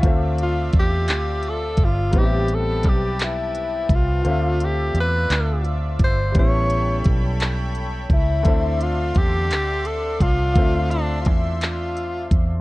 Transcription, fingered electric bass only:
X:1
M:6/8
L:1/8
Q:3/8=57
K:Ddor
V:1 name="Fingered electric bass" clef=bass
D,,2 E,, D,,2 G,,, | A,,,2 B,,,3 C,, | D,,2 E,, D,,2 G,,, | A,,,2 B,,,3 ^C,, |
D,,2 E,, D,,2 C,, | D,,2 E,,3 E,, |]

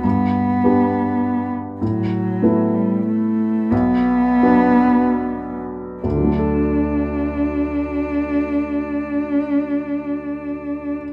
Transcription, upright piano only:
X:1
M:3/4
L:1/8
Q:1/4=78
K:D
V:1 name="Upright piano"
G,,2 [B,DG]4 | A,,2 [A,B,E]4 | B,,,2 [F,B,D]4 | [D,,D,F,A,DA]6- |
[D,,D,F,A,DA]6 |]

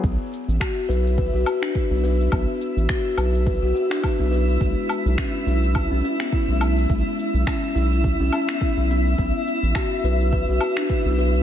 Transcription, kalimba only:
X:1
M:4/4
L:1/16
Q:"Swing 16ths" 1/4=105
K:C#phr
V:1 name="Kalimba"
B, z3 F z B z B F F D B B, B z | B, z3 F z B z B F F D B B, B z | G, z3 C z E z E C C B, E G, E z | G, z3 C z E z E C C B, C E B, z |
B, z3 F z B z B F F D B B, B z |]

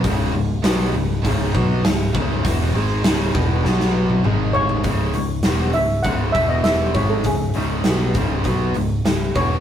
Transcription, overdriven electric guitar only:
X:1
M:4/4
L:1/8
Q:1/4=100
K:C#m
V:1 name="Overdriven electric guitar" clef=bass
[C,,G,,C,] [C,,G,,] [B,,F,B,] [C,,G,,] [C,,G,,C,] [B,,F,B,] [C,,G,,] [C,,G,,C,] | [E,,B,,E,] [G,,D,G,] [C,,G,,C,] [E,,B,,E,] [B,,F,B,]2 [G,,D,G,]2 | [C,,G,,C,] [C,,G,,] [E,,B,,E,] [C,,G,,] [C,,G,,C,] [E,,B,,E,]2 [G,,D,G,] | [C,,G,,] [C,,G,,C,] [B,,F,B,] [C,,G,,C,] [B,,F,B,] [C,,G,,] [C,,G,,] [E,,B,,E,] |]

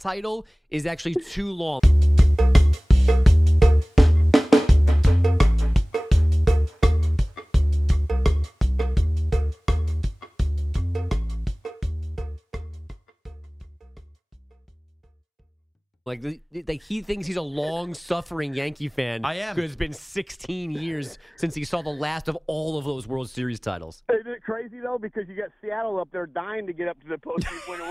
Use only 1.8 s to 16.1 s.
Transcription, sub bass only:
X:1
M:4/4
L:1/16
Q:1/4=84
K:Cdor
V:1 name="Sub bass" clef=bass
D,,3 C,, D,, z C,,2 E,,2 D,, z E,,2 z2 | D,,2 F,,2 A,,,2 z2 E,,2 D,, z E,,2 z2 | D,,3 C,, D,, z C,,2 E,,2 D,, z E,,2 z2 | D,,2 F,,2 A,,,2 z2 E,,2 D,, z E,,2 z2 |
D,,3 C,, D,, z C,,2 E,,2 D,, z E,,2 z2 |]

